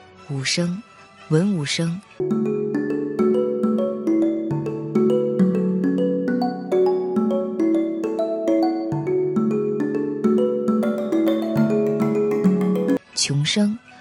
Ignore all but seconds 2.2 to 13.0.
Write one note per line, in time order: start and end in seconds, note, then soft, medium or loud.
2.20 2.46 F#4 medium
2.31 2.60 A3 medium
2.46 2.90 G#4 medium
2.75 3.04 D4 medium
2.90 3.34 A4 medium
3.19 3.49 A3 medium
3.19 3.63 F#4 medium
3.34 3.78 B4 medium
3.63 3.93 A3 medium
3.78 4.23 C#5 medium
4.07 4.37 E4 medium
4.22 4.66 D5 medium
4.51 4.81 D3 medium
4.66 5.11 A4 medium
4.95 5.25 A3 medium
4.95 5.40 F#4 medium
5.10 5.54 B4 medium
5.39 5.69 F#3 medium
5.55 5.99 A4 medium
5.84 6.13 C#4 medium
5.98 6.43 B4 medium
6.28 6.57 B3 medium
6.42 6.86 F#5 medium
6.72 7.02 F#4 medium
6.72 7.16 D5 medium
6.86 7.31 G#5 medium
7.16 7.46 A3 medium
7.31 7.75 C#5 medium
7.60 7.89 E4 medium
7.75 8.19 D5 medium
8.04 8.34 A4 medium
8.19 8.63 E5 medium
8.48 8.78 E4 medium
8.48 8.92 C#5 medium
8.63 9.07 F#5 medium
8.92 9.22 D3 medium
9.07 9.51 F#4 medium
9.36 9.66 A3 medium
9.51 9.95 G#4 medium
9.80 10.10 D4 medium
9.95 10.39 A4 medium
10.24 10.54 A3 medium
10.24 10.69 F#4 medium
10.38 10.83 B4 medium
10.68 10.98 A3 medium
10.83 11.13 A3 medium
10.83 11.25 D5 medium
10.98 11.12 D5 medium
11.12 11.42 E4 medium
11.12 11.57 D5 medium
11.27 11.57 C#5 medium
11.27 11.71 D5 medium
11.42 11.56 E5 medium
11.56 11.86 D3 medium
11.56 11.72 A3 medium
11.56 11.86 E5 medium
11.70 12.14 G#4 medium
11.87 12.30 G#4 medium
12.00 12.31 D3 medium
12.00 12.30 A3 medium
12.00 12.30 E4 medium
12.15 12.59 G#4 medium
12.31 12.60 D4 medium
12.31 12.75 E4 medium
12.44 12.74 F#3 medium
12.44 12.75 G#4 medium
12.61 12.90 F#3 medium
12.76 12.88 B4 medium
12.88 12.97 C#4 medium
12.88 12.97 B4 medium